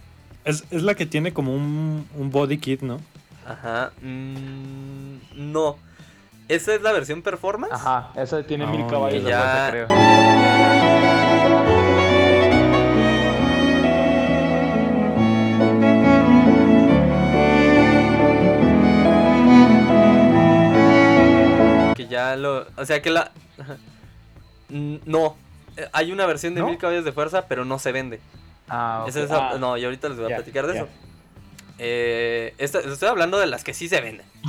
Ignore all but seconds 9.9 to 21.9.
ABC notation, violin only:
X:1
M:4/4
L:1/16
Q:1/4=140
K:A
V:1 name="Violin"
a4 f4 e2 f2 e2 z2 | A B2 c d3 e f2 c2 ^d4 | ^d4 e8 z4 | c4 f2 e2 e4 f2 e2 |
d2 f6 f4 d4 | e2 f2 g2 e2 f4 e4 | e4 f4 e4 e2 f2 |]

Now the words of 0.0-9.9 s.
Es, es la que tiene como un, un body kit, ¿no? Ajá. mm, no. Esa es la versión performance. Aja, esa tiene No, mil Que caballos de fuerza, ya, creo.